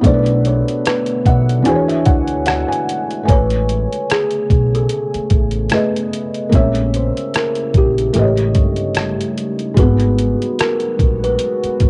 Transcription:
Already playing: B3
0.01 B1 B2 D3 A3 D4, kick, closed hi-hat
0.05 A3 C5 D5
0.13 B4
0.26 closed hi-hat
0.45 C#5, closed hi-hat
0.68 closed hi-hat
0.86 B4, cross-stick, closed hi-hat
1.06 closed hi-hat
1.26 B1 E5 F#5, kick, closed hi-hat
1.49 closed hi-hat
1.62 E2 D3 E3 G#3 D4 F#4 C#5 G#5, closed hi-hat
1.67 G#4 C5
1.75 C#5
1.88 E5, closed hi-hat
2.05 D2 F#5, kick, closed hi-hat
2.28 closed hi-hat
2.46 F#5, cross-stick, closed hi-hat
2.68 G#5
2.72 closed hi-hat
2.89 closed hi-hat
3.10 closed hi-hat
3.23 A3 G#5
3.27 A1 C#3 A3 B3 B4 C#5 G#5, kick, closed hi-hat
3.32 B4
3.50 closed hi-hat
3.69 closed hi-hat
3.93 closed hi-hat
4.10 G#4, cross-stick, closed hi-hat
4.31 closed hi-hat
4.50 B1, kick, closed hi-hat
4.75 A4, closed hi-hat
4.89 closed hi-hat
5.14 muted upright bass stroke, closed hi-hat
5.30 A1, kick, closed hi-hat
5.51 closed hi-hat
5.70 A3 G#4 B4, cross-stick, closed hi-hat
5.74 D#5
5.96 closed hi-hat
6.13 closed hi-hat
6.34 closed hi-hat
6.49 A#1 C#3 G#3 A#3 E4, kick, closed hi-hat
6.54 C#4 C#5 E5
6.75 closed hi-hat
6.94 C5, closed hi-hat
7.17 closed hi-hat
7.34 A#4, cross-stick, closed hi-hat
7.55 closed hi-hat
7.74 A#1 G4, kick, closed hi-hat
7.98 closed hi-hat
8.13 A1 G3 A3 D#4 G4 B4, closed hi-hat
8.19 D#5
8.24 C#5
8.37 closed hi-hat
8.55 G1, kick, closed hi-hat
8.76 closed hi-hat
8.95 cross-stick, closed hi-hat
9.21 closed hi-hat
9.38 closed hi-hat
9.59 closed hi-hat
9.74 G#1 F#3 G#3 B3 F#4, kick, closed hi-hat
9.79 B3 G#4 B4
10.00 closed hi-hat
10.18 closed hi-hat
10.42 closed hi-hat
10.59 A#4, cross-stick, closed hi-hat
10.80 closed hi-hat
10.99 A#1, kick, closed hi-hat
11.24 B4, closed hi-hat
11.39 closed hi-hat
11.63 muted upright bass stroke, closed hi-hat
11.80 G#1, kick, closed hi-hat

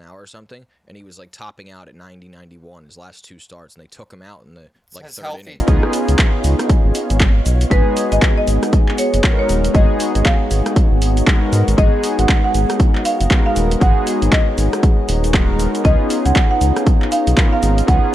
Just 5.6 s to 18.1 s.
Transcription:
Already playing: B3 F4 C#5 D#5 F5
5.67 C#2 B3 C#4 D#4 F4 G#4, kick, closed hi-hat, shaker
5.83 cross-stick
5.93 open hi-hat, shaker
6.08 C#2, closed hi-hat, shaker
6.19 kick, clap, closed hi-hat, shaker
6.44 C#2, open hi-hat, shaker
6.59 cross-stick, closed hi-hat, shaker
6.69 kick, closed hi-hat, shaker
6.85 G#1
6.95 open hi-hat, shaker
7.10 G#1, closed hi-hat, shaker
7.20 kick, clap, closed hi-hat, shaker
7.46 B1, open hi-hat, shaker
7.61 closed hi-hat, shaker
7.70 G#1 G#3 B3 D#4 F#4 G#4 B4 D#5, kick, closed hi-hat, shaker
7.97 open hi-hat, shaker
8.12 G#1 G#4 D#5, closed hi-hat, shaker
8.22 kick, clap, closed hi-hat, shaker
8.38 D#5
8.46 G#1 F#5, open hi-hat, shaker
8.63 cross-stick, closed hi-hat, shaker
8.73 kick, closed hi-hat, shaker
8.89 clap
8.98 C#5, open hi-hat, shaker
9.14 F#1, closed hi-hat, shaker
9.23 G#3 B3 D#4 F#4 A#4, kick, clap, closed hi-hat, shaker
9.39 C#5
9.49 D#1, open hi-hat, shaker
9.65 closed hi-hat, shaker
9.73 G#1 G#3 B3 D#4 F#4 G#4 D#5, kick, closed hi-hat, shaker
10.00 open hi-hat, shaker
10.15 G#1, closed hi-hat, shaker
10.25 F5, kick, clap, closed hi-hat, shaker
10.51 G#1, open hi-hat, shaker
10.66 cross-stick, closed hi-hat, shaker
10.76 kick, closed hi-hat, shaker
10.92 G#1
11.02 open hi-hat, shaker
11.17 closed hi-hat, shaker
11.27 G#3 B3 D#4 F#4 A#4, kick, clap, closed hi-hat, shaker
11.53 G#2, open hi-hat, shaker
11.68 G#1, closed hi-hat, shaker
11.77 G#1 G#3 B3 D#4 F#4 G#4 A#4 D#5, kick, closed hi-hat, shaker
12.04 open hi-hat, shaker
12.19 G#1 F#5, closed hi-hat, shaker
12.29 kick, clap, closed hi-hat, shaker
12.44 F#5
12.54 G#1, open hi-hat, shaker
12.70 cross-stick, closed hi-hat, shaker
12.80 kick, closed hi-hat, shaker
12.95 clap
13.05 F5, open hi-hat, shaker
13.20 F#1, closed hi-hat, shaker
13.30 G#3 B3 D#4 F#4 A#4, kick, clap, closed hi-hat, shaker
13.46 F5
13.56 D#1, open hi-hat, shaker
13.71 closed hi-hat, shaker
13.80 G#1 G#3 B3 D#4 F#4 G#4 F#5, kick, closed hi-hat, shaker
14.07 open hi-hat, shaker
14.22 G#1, closed hi-hat, shaker
14.32 D#5, kick, clap, closed hi-hat, shaker
14.58 G#1, open hi-hat, shaker
14.73 cross-stick, closed hi-hat, shaker
14.83 kick, closed hi-hat, shaker
15.09 D#1, open hi-hat, shaker
15.24 closed hi-hat, shaker
15.33 G#3 B3 D#4 F#4 A#4, kick, clap, closed hi-hat, shaker
15.60 open hi-hat, shaker
15.75 closed hi-hat, shaker
15.84 C#2 B3 C#4 D#4 F4 G#4 C#5 D#5, kick, closed hi-hat, shaker
16.10 open hi-hat, shaker
16.26 C#2 F#5, closed hi-hat, shaker
16.36 F5, kick, clap, closed hi-hat, shaker
16.51 F#5
16.61 C#2, open hi-hat, shaker
16.76 cross-stick, closed hi-hat, shaker
16.87 kick, closed hi-hat, shaker
17.02 clap
17.12 F5, open hi-hat, shaker
17.27 B1, closed hi-hat, shaker
17.37 B3 C#4 D#4 F4 A#4, kick, clap, closed hi-hat, shaker
17.53 F5
17.63 G#1, open hi-hat, shaker
17.78 closed hi-hat, shaker
17.87 C#2 B3 C#4 D#4 F4 G#4 F#5, kick, closed hi-hat, shaker

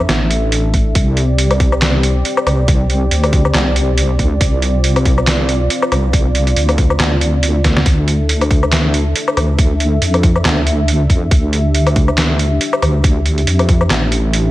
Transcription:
Already playing: D4 A4 E5
0.09 A1, snare, closed hi-hat
0.31 closed hi-hat
0.52 closed hi-hat
0.74 kick, closed hi-hat
0.95 C2 C4 G4 D5, kick, closed hi-hat
1.17 closed hi-hat
1.38 closed hi-hat
1.51 closed hi-hat, low woodblock
1.60 kick, closed hi-hat
1.72 low woodblock
1.82 snare, clap, closed hi-hat
2.03 closed hi-hat
2.25 closed hi-hat
2.37 low woodblock
2.46 C2, closed hi-hat, low woodblock
2.68 kick, closed hi-hat
2.90 closed hi-hat
3.11 D2, closed hi-hat
3.24 closed hi-hat, low woodblock
3.33 kick, closed hi-hat
3.45 low woodblock
3.54 C2, snare, clap, closed hi-hat
3.76 closed hi-hat
3.98 closed hi-hat
4.19 D2, kick, closed hi-hat
4.41 C2 F4, kick, closed hi-hat
4.62 closed hi-hat
4.84 closed hi-hat
4.96 closed hi-hat, low woodblock
5.05 kick, closed hi-hat
5.18 low woodblock
5.27 snare, clap, closed hi-hat
5.49 closed hi-hat
5.70 closed hi-hat
5.82 low woodblock
5.92 C2, closed hi-hat, low woodblock
6.13 kick, closed hi-hat
6.35 closed hi-hat
6.47 closed hi-hat
6.56 D2, closed hi-hat
6.69 closed hi-hat, low woodblock
6.78 kick, closed hi-hat
6.90 low woodblock
7.00 D2, snare, clap, closed hi-hat
7.21 closed hi-hat
7.43 closed hi-hat
7.64 kick, snare, closed hi-hat
7.77 snare
7.86 D2 D4 A4 E5, kick, closed hi-hat
8.08 closed hi-hat
8.29 closed hi-hat
8.41 closed hi-hat, low woodblock
8.51 kick, closed hi-hat
8.63 low woodblock
8.72 snare, clap, closed hi-hat
8.94 closed hi-hat
9.16 closed hi-hat
9.28 low woodblock
9.37 D2, closed hi-hat, low woodblock
9.59 kick, closed hi-hat
9.80 closed hi-hat
10.02 F2, closed hi-hat
10.14 closed hi-hat, low woodblock
10.23 kick, closed hi-hat
10.36 low woodblock
10.45 D2, snare, clap, closed hi-hat
10.67 closed hi-hat
10.88 closed hi-hat
11.10 F2, kick, closed hi-hat
11.31 D2 G4, kick, closed hi-hat
11.53 closed hi-hat
11.75 closed hi-hat
11.87 closed hi-hat, low woodblock
11.96 kick, closed hi-hat
12.08 low woodblock
12.18 snare, clap, closed hi-hat
12.39 closed hi-hat
12.61 closed hi-hat
12.73 low woodblock
12.82 D2, closed hi-hat, low woodblock
13.04 kick, closed hi-hat
13.26 closed hi-hat
13.38 closed hi-hat
13.47 F2, closed hi-hat
13.59 closed hi-hat, low woodblock
13.69 kick, closed hi-hat
13.81 low woodblock
13.90 A1, snare, clap, closed hi-hat
14.12 closed hi-hat
14.33 closed hi-hat

